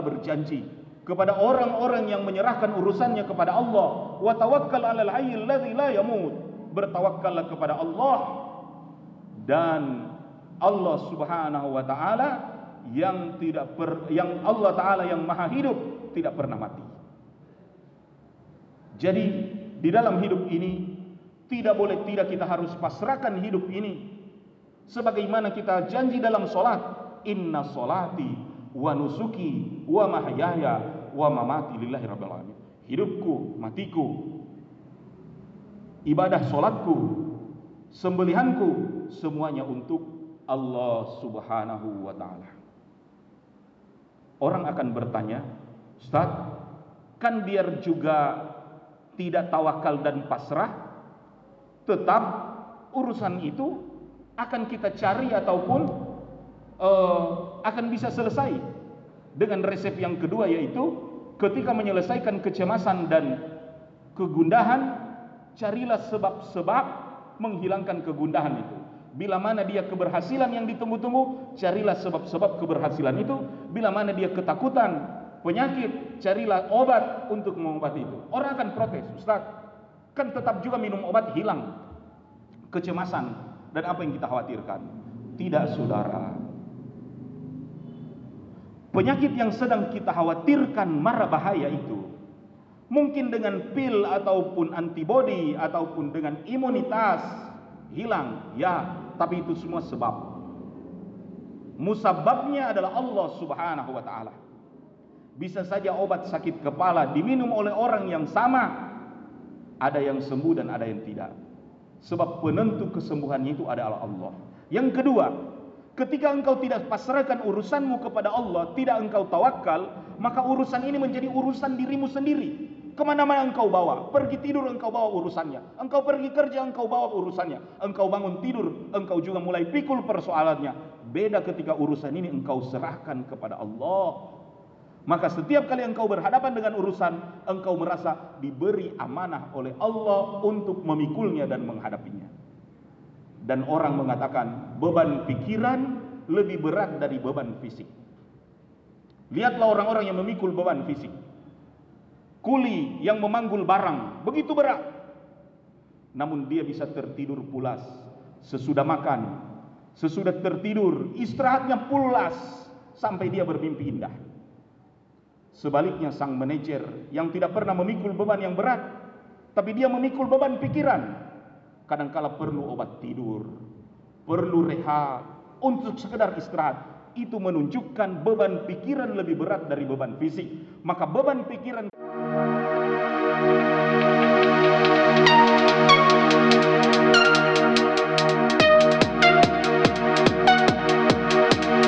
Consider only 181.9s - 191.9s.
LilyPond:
<<
  \new Staff \with { instrumentName = "Synth pluck" } { \time 4/4 \key ees \minor \tempo 4 = 144 r1 | r1 | bes''4. des'''4. r4 | r8 f'''2.~ f'''8 |
ees''4. f''4. r4 | r8 ges''2.~ ges''8 | }
  \new Staff \with { instrumentName = "Supersaw synth" } { \time 4/4 \key ees \minor <ees bes ges' ees''>1~ | <ees bes ges' ees''>1~ | <ees bes ges' ees''>1~ | <ees bes ges' ees''>1 |
<ees bes ges' ees''>1~ | <ees bes ges' ees''>1 | }
  \new DrumStaff \with { instrumentName = "Drums" } \drummode { \time 4/4 hh8 hh16 hh16 hh8 hh8 hh8 hh8 hh16 hh8 hh16 | hh8 hh16 hh16 hh8 hh8 hh8 hh8 hh16 hh8 hh16 | hh8 hh16 hh16 hh8 hh8 hh8 hh8 hh16 hh8 hh16 | hh8 hh16 hh16 hh8 hh8 hh8 hh8 hh16 hh8 hh16 |
<hh bd>8 hh16 hh16 <hh bd>8 hh8 <hh bd>8 hh8 <hh bd>16 hh8 hh16 | <hh bd>8 hh16 hh16 <hh bd>8 hh8 <hh bd>8 hh8 <hh bd>16 hh8 hh16 | }
>>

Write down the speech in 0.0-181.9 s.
berjanji kepada orang-orang yang menyerahkan urusannya kepada Allah. Wa tawakkal 'alal hayyil ladzi la yamut. Bertawakkallah kepada Allah dan Allah Subhanahu wa taala yang tidak per, yang Allah taala yang maha hidup tidak pernah mati jadi di dalam hidup ini tidak boleh tidak kita harus pasrahkan hidup ini. Sebagaimana kita janji dalam solat. Inna solati wa nusuki wa mahyaya wa mamati lillahi rabbil alamin. Hidupku, matiku, ibadah solatku, sembelihanku, semuanya untuk Allah subhanahu wa ta'ala. Orang akan bertanya, Ustaz, kan biar juga tidak tawakal dan pasrah, tetap urusan itu akan kita cari ataupun uh, akan bisa selesai dengan resep yang kedua yaitu ketika menyelesaikan kecemasan dan kegundahan carilah sebab-sebab menghilangkan kegundahan itu bila mana dia keberhasilan yang ditunggu-tunggu carilah sebab-sebab keberhasilan itu bila mana dia ketakutan penyakit carilah obat untuk mengobati itu orang akan protes Ustaz kan tetap juga minum obat hilang kecemasan dan apa yang kita khawatirkan. Tidak saudara. Penyakit yang sedang kita khawatirkan marah bahaya itu mungkin dengan pil ataupun antibodi ataupun dengan imunitas hilang ya tapi itu semua sebab musababnya adalah Allah Subhanahu wa taala bisa saja obat sakit kepala diminum oleh orang yang sama ada yang sembuh dan ada yang tidak. Sebab penentu kesembuhannya itu adalah Allah. Yang kedua, ketika engkau tidak pasrahkan urusanmu kepada Allah, tidak engkau tawakal, maka urusan ini menjadi urusan dirimu sendiri. Ke mana-mana engkau bawa, pergi tidur engkau bawa urusannya, engkau pergi kerja engkau bawa urusannya, engkau bangun tidur engkau juga mulai pikul persoalannya. Beda ketika urusan ini engkau serahkan kepada Allah maka setiap kali engkau berhadapan dengan urusan, engkau merasa diberi amanah oleh Allah untuk memikulnya dan menghadapinya. dan orang mengatakan beban pikiran lebih berat dari beban fisik. Lihatlah orang-orang yang memikul beban fisik. Kuli yang memanggul barang begitu berat. Namun dia bisa tertidur pulas sesudah makan, sesudah tertidur, istirahatnya pulas sampai dia bermimpi indah. Sebaliknya sang manajer yang tidak pernah memikul beban yang berat, tapi dia memikul beban pikiran, kadangkala perlu obat tidur, perlu rehat untuk sekedar istirahat. Itu menunjukkan beban pikiran lebih berat dari beban fisik. Maka beban pikiran